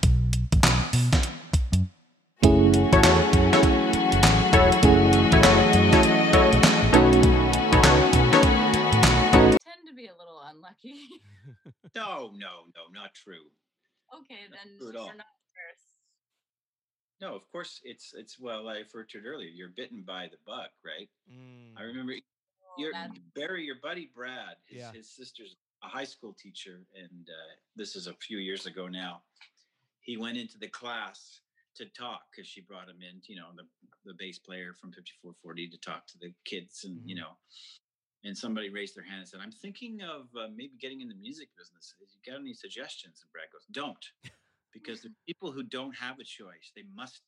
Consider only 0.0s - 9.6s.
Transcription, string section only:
0, 0, Header, 1, 2, 480
1, 0, Start_track
1, 0, Tempo, 600000
1, 27, Time_signature, 4, 2, 24, 8
1, 7658, End_track
2, 0, Start_track
2, 0, Title_t, "String section"
2, 0, Program_c, 0, 48
2, 1943, Note_on_c, 0, 61, 73
2, 1944, Note_on_c, 0, 52, 85
2, 1945, Note_on_c, 0, 66, 83
2, 1946, Note_on_c, 0, 54, 74
2, 1946, Note_on_c, 0, 57, 74
2, 3845, Note_off_c, 0, 61, 0
2, 3867, Note_on_c, 0, 75, 71
2, 5514, Note_off_c, 0, 52, 0
2, 5514, Note_off_c, 0, 54, 0
2, 5514, Note_off_c, 0, 66, 0
2, 5530, Note_off_c, 0, 75, 0
2, 5548, Note_on_c, 0, 61, 73
2, 5549, Note_on_c, 0, 59, 69
2, 5549, Note_on_c, 0, 66, 83
2, 5550, Note_on_c, 0, 51, 78
2, 7448, Note_off_c, 0, 61, 0
2, 7464, Note_on_c, 0, 63, 77
2, 7658, Note_off_c, 0, 51, 0
2, 7658, Note_off_c, 0, 57, 0
2, 7658, Note_off_c, 0, 59, 0
2, 7658, Note_off_c, 0, 63, 0
2, 7658, Note_off_c, 0, 66, 0
2, 7658, End_track
0, 0, End_of_file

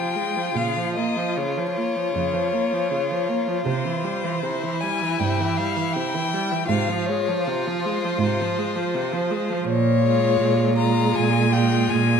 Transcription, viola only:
0, 0, Header, 1, 2, 480
1, 0, Start_track
1, 0, Key_signature, -4, "minor"
1, 0, Tempo, 791557
1, 337, Time_signature, 4, 2, 24, 8
1, 1299, Tempo, 764331
1, 3219, Tempo, 743494
1, 7735, End_track
2, 0, Start_track
2, 0, Title_t, "Viola"
2, 0, Program_c, 0, 41
2, 0, Note_on_c, 0, 53, 36
2, 96, Note_on_c, 0, 56, 33
2, 105, Note_off_c, 0, 53, 0
2, 222, Note_on_c, 0, 53, 30
2, 231, Note_off_c, 0, 56, 0
2, 328, Note_off_c, 0, 53, 0
2, 332, Note_on_c, 0, 49, 34
2, 466, Note_on_c, 0, 53, 36
2, 475, Note_off_c, 0, 49, 0
2, 587, Note_on_c, 0, 58, 36
2, 596, Note_off_c, 0, 53, 0
2, 707, Note_on_c, 0, 53, 35
2, 716, Note_off_c, 0, 58, 0
2, 832, Note_on_c, 0, 49, 38
2, 841, Note_off_c, 0, 53, 0
2, 956, Note_on_c, 0, 53, 34
2, 965, Note_off_c, 0, 49, 0
2, 1078, Note_on_c, 0, 58, 35
2, 1087, Note_off_c, 0, 53, 0
2, 1189, Note_on_c, 0, 53, 32
2, 1198, Note_off_c, 0, 58, 0
2, 1297, Note_off_c, 0, 53, 0
2, 1300, Note_on_c, 0, 49, 38
2, 1422, Note_on_c, 0, 53, 35
2, 1431, Note_off_c, 0, 49, 0
2, 1544, Note_on_c, 0, 58, 36
2, 1553, Note_off_c, 0, 53, 0
2, 1668, Note_on_c, 0, 53, 35
2, 1677, Note_off_c, 0, 58, 0
2, 1783, Note_on_c, 0, 49, 36
2, 1792, Note_off_c, 0, 53, 0
2, 1908, Note_on_c, 0, 53, 36
2, 1918, Note_off_c, 0, 49, 0
2, 2019, Note_on_c, 0, 58, 38
2, 2028, Note_off_c, 0, 53, 0
2, 2140, Note_on_c, 0, 53, 35
2, 2149, Note_off_c, 0, 58, 0
2, 2253, Note_off_c, 0, 53, 0
2, 2256, Note_on_c, 0, 48, 38
2, 2374, Note_on_c, 0, 52, 40
2, 2383, Note_off_c, 0, 48, 0
2, 2492, Note_on_c, 0, 55, 39
2, 2501, Note_off_c, 0, 52, 0
2, 2615, Note_on_c, 0, 52, 40
2, 2624, Note_off_c, 0, 55, 0
2, 2736, Note_on_c, 0, 48, 40
2, 2745, Note_off_c, 0, 52, 0
2, 2862, Note_on_c, 0, 52, 39
2, 2871, Note_off_c, 0, 48, 0
2, 2988, Note_on_c, 0, 55, 39
2, 2997, Note_off_c, 0, 52, 0
2, 3111, Note_on_c, 0, 52, 35
2, 3121, Note_off_c, 0, 55, 0
2, 3224, Note_off_c, 0, 52, 0
2, 3228, Note_on_c, 0, 48, 40
2, 3351, Note_on_c, 0, 52, 41
2, 3361, Note_off_c, 0, 48, 0
2, 3473, Note_on_c, 0, 55, 42
2, 3483, Note_off_c, 0, 52, 0
2, 3585, Note_on_c, 0, 52, 41
2, 3594, Note_off_c, 0, 55, 0
2, 3709, Note_on_c, 0, 48, 39
2, 3719, Note_off_c, 0, 52, 0
2, 3830, Note_on_c, 0, 52, 43
2, 3840, Note_off_c, 0, 48, 0
2, 3950, Note_on_c, 0, 55, 43
2, 3960, Note_off_c, 0, 52, 0
2, 4073, Note_on_c, 0, 52, 39
2, 4083, Note_off_c, 0, 55, 0
2, 4180, Note_off_c, 0, 52, 0
2, 4184, Note_on_c, 0, 48, 43
2, 4307, Note_on_c, 0, 53, 43
2, 4316, Note_off_c, 0, 48, 0
2, 4442, Note_on_c, 0, 56, 44
2, 4451, Note_off_c, 0, 53, 0
2, 4564, Note_on_c, 0, 53, 42
2, 4574, Note_off_c, 0, 56, 0
2, 4688, Note_on_c, 0, 48, 44
2, 4698, Note_off_c, 0, 53, 0
2, 4814, Note_on_c, 0, 53, 48
2, 4824, Note_off_c, 0, 48, 0
2, 4934, Note_on_c, 0, 56, 43
2, 4943, Note_off_c, 0, 53, 0
2, 5056, Note_on_c, 0, 53, 42
2, 5066, Note_off_c, 0, 56, 0
2, 5163, Note_off_c, 0, 53, 0
2, 5174, Note_on_c, 0, 48, 45
2, 5293, Note_on_c, 0, 53, 46
2, 5303, Note_off_c, 0, 48, 0
2, 5405, Note_on_c, 0, 56, 44
2, 5415, Note_off_c, 0, 53, 0
2, 5515, Note_on_c, 0, 53, 42
2, 5525, Note_off_c, 0, 56, 0
2, 5639, Note_on_c, 0, 48, 47
2, 5649, Note_off_c, 0, 53, 0
2, 5755, Note_on_c, 0, 53, 48
2, 5764, Note_off_c, 0, 48, 0
2, 5873, Note_on_c, 0, 56, 43
2, 5883, Note_off_c, 0, 53, 0
2, 5995, Note_on_c, 0, 53, 42
2, 6005, Note_off_c, 0, 56, 0
2, 6104, Note_off_c, 0, 53, 0
2, 6345, Note_on_c, 0, 56, 47
2, 6812, Note_off_c, 0, 56, 0
2, 6820, Note_on_c, 0, 56, 44
2, 7292, Note_off_c, 0, 56, 0
2, 7305, Note_on_c, 0, 56, 43
2, 7735, Note_off_c, 0, 56, 0
2, 7735, End_track
0, 0, End_of_file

